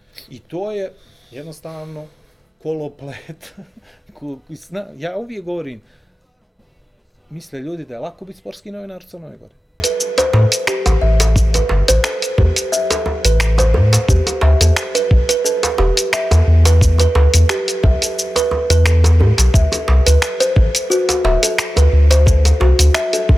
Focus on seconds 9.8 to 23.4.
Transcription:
9.84 B4, closed hi-hat, shaker
10.00 shaker
10.18 C5, closed hi-hat, djembe slap, shaker
10.33 A2 A4, djembe slap
10.52 closed hi-hat, shaker
10.67 G4, finger snap, shaker
10.86 A1, closed hi-hat, djembe tone, shaker
11.01 A1 E5
11.20 A4, closed hi-hat, djembe slap, shaker
11.36 kick, shaker
11.54 B4, closed hi-hat, djembe tone, shaker
11.69 G1, djembe slap
11.88 A1 C5, closed hi-hat, djembe tone, shaker
12.04 A4, finger snap, shaker
12.22 closed hi-hat, shaker
12.38 E2 G4, kick, djembe bass
12.56 closed hi-hat, shaker
12.72 E5, shaker
12.90 A4, closed hi-hat, djembe slap, shaker
13.06 djembe tone
13.25 A1 B4, closed hi-hat, shaker
13.40 finger snap, shaker
13.58 C5, closed hi-hat, djembe tone, shaker
13.74 A2 A4, djembe bass
13.93 closed hi-hat, djembe slap, shaker
14.08 E2 G4, kick, shaker
14.26 closed hi-hat, djembe tone, shaker
14.41 D2 E5, djembe slap
14.60 E2 A4, closed hi-hat, djembe tone, shaker
14.76 finger snap, shaker
14.95 B4, closed hi-hat, shaker
15.11 B1, kick
15.29 B4, closed hi-hat, shaker
15.44 A4, shaker
15.63 closed hi-hat, djembe slap, shaker
15.78 E1 G4, djembe slap
15.97 closed hi-hat, shaker
16.13 E5, finger snap, shaker
16.31 E2 A4, closed hi-hat, djembe tone, shaker
16.47 E2
16.65 B4, closed hi-hat, djembe slap, shaker
16.81 kick, shaker
16.98 B4, closed hi-hat, djembe tone, shaker
17.15 D2 A4, djembe slap
17.34 E2, closed hi-hat, djembe tone, shaker
17.49 G4, finger snap, shaker
17.68 closed hi-hat, shaker
17.83 B1 E5, kick, djembe bass
18.02 A4, closed hi-hat, shaker
18.19 shaker
18.36 B4, closed hi-hat, djembe slap, shaker
18.51 djembe tone
18.70 E2 B4, closed hi-hat, shaker
18.86 A4, finger snap, shaker
19.04 E2, closed hi-hat, djembe tone, shaker
19.20 A2 G4, djembe bass
19.38 B1, closed hi-hat, djembe slap, shaker
19.54 D2 E5, kick, shaker
19.72 A4, closed hi-hat, djembe tone, shaker
19.88 C2, djembe slap
20.06 D2 B4, closed hi-hat, djembe tone, shaker
20.22 finger snap, shaker
20.40 C5, closed hi-hat, shaker
20.56 A1 A4, kick
20.75 closed hi-hat, shaker
20.90 F#4, shaker
21.09 closed hi-hat, djembe slap, shaker
21.24 D1 E5, djembe slap
21.43 A4, closed hi-hat, shaker
21.58 finger snap, shaker
21.76 D2 B4, closed hi-hat, djembe tone, shaker
21.93 D2
22.11 C5, closed hi-hat, djembe slap, shaker
22.26 A4, kick, shaker
22.45 closed hi-hat, djembe tone, shaker
22.60 C2 F#4, djembe slap
22.79 D2, closed hi-hat, djembe tone, shaker
22.94 E5, finger snap, shaker
23.13 A4, closed hi-hat, shaker
23.29 A1, kick, djembe bass

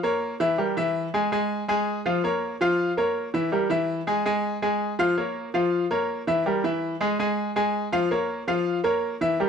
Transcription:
0.03 A#3 A#4 C#5
0.40 E3 E4 E5
0.58 G3 G4 A#4
0.77 E3 E4 E5
1.14 G#3 G#4 G#5
1.32 G#3 G#4 G#5
1.68 G#3 G#4 G#5
2.06 F3 F4 F5
2.24 A#3 A#4 C#5
2.61 F3 F4 F5
2.97 A#3 A#4 C#5
3.34 E3 E4 E5
3.52 G3 G4 A#4
3.70 E3 E4 E5
4.07 G#3 G#4 G#5
4.26 G#3 G#4 G#5
4.62 G#3 G#4 G#5
4.99 F3 F4 F5
5.18 A#3 A#4 C#5
5.54 F3 F4 F5
5.91 A#3 A#4 C#5
6.27 E3 E4 E5
6.46 G3 G4 A#4
6.64 E3 E4 E5
7.01 G#3 G#4 G#5
7.19 G#3 G#4 G#5
7.56 G#3 G#4 G#5
7.92 F3 F4 F5
8.11 A#3 A#4 C#5
8.48 F3 F4 F5
8.84 A#3 A#4 C#5
9.21 E3 E4 E5
9.40 G3 G4 A#4

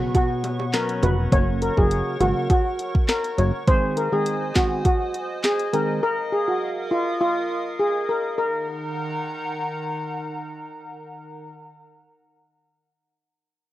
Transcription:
Already playing: B2 C#3 F#3 B3 F#4 B4 C#5 F#5 C#6
0.15 F#4, kick, closed hi-hat, high bongo
0.44 closed hi-hat, high bongo
0.60 high bongo
0.73 F#3 B3 C#4 A#4, snare, clap, closed hi-hat
0.89 closed hi-hat
1.03 F1 C#3 F#3 B3 F#4 B4, closed hi-hat, low bongo
1.32 F#1 C#3 F#3 A#3 F#4 A#4 C#5 C#6, kick, closed hi-hat
1.62 A#4, closed hi-hat
1.77 F#1 C#3 F#3 A#3 F#4 G#4, kick
1.91 closed hi-hat
2.20 G#1 C#3 F#3 A#3 F#4, closed hi-hat
2.50 F#4, kick, closed hi-hat
2.79 closed hi-hat
2.95 kick
3.08 A#4, snare, clap, closed hi-hat
3.24 closed hi-hat
3.38 F#1 C#3 F#3 A#3 F#4 C#5, closed hi-hat
3.67 D#3 G#3 C4 G#4 C5 D#5 G#5 D#6, kick, closed hi-hat
3.97 A#4, closed hi-hat
4.12 D#3 G#3 C4 G#4
4.26 closed hi-hat
4.55 D#3 G#3 C4 F#4 G#4, kick, snare, clap, closed hi-hat
4.85 F#4, kick, closed hi-hat
5.14 closed hi-hat
5.43 G#4, snare, clap, closed hi-hat
5.59 closed hi-hat
5.73 D#3 G#3 C4 G#4 A#4, closed hi-hat
6.03 A#4 F5 D#6
6.32 G#4
6.48 F#4
6.91 F4
7.21 F4
7.79 G#4
8.09 A#4
8.38 D#3 D#4 A#4 F#5 A#5

